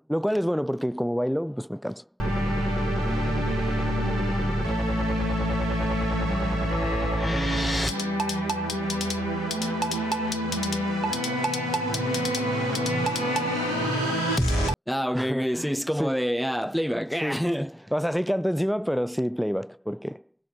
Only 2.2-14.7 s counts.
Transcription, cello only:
2.21 2.95 G3 medium
3.02 3.35 A3 medium
3.43 3.96 A3 medium
4.04 4.57 G3 medium
4.64 5.38 A3 loud
5.45 6.19 A3 medium
6.27 6.60 G3 medium
6.67 7.20 E3 medium
7.28 7.81 C#3 medium
7.89 8.62 G3 loud
8.70 9.43 G3 medium
9.51 9.84 A3 medium
9.91 10.45 A3 loud
10.52 11.06 G3 loud
11.13 11.87 B3 medium
11.94 12.68 B3 loud
12.75 13.14 B3 loud
13.16 13.55 B3 loud

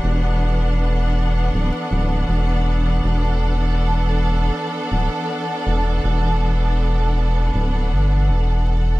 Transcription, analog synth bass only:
0.04 1.50 E1 loud
1.54 1.71 D1 loud
1.91 2.25 D1 loud
2.29 3.00 E1 medium
3.04 4.51 E1 loud
4.92 5.09 D1 medium
5.67 6.00 E1 medium
6.04 7.51 E1 loud
7.54 7.93 D1 loud
7.92 8.31 G1 medium
8.29 9.00 E1 loud

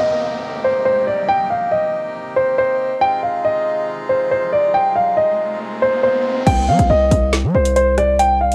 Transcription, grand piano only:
0.00 0.40 D#5 medium
0.64 0.82 C5 medium
0.85 1.03 C5 medium
1.07 1.25 D5 medium
1.29 1.46 G5 loud
1.50 1.68 F5 medium
1.71 2.12 D#5 medium
2.36 2.54 C5 medium
2.58 2.99 C5 medium
3.01 3.19 G5 loud
3.23 3.41 F5 medium
3.45 3.85 D#5 medium
4.09 4.27 C5 medium
4.31 4.49 C5 medium
4.53 4.70 D5 medium
4.74 4.92 G5 medium
4.96 5.13 F5 medium
5.17 5.58 D#5 medium
5.82 6.00 C5 medium
6.03 6.44 C5 medium
6.47 6.64 G5 loud
6.68 6.86 F5 medium
6.90 7.30 D#5 medium
7.55 7.73 C5 medium
7.76 7.94 C5 medium
7.98 8.16 D5 medium
8.19 8.37 G5 loud
8.41 8.55 F5 medium

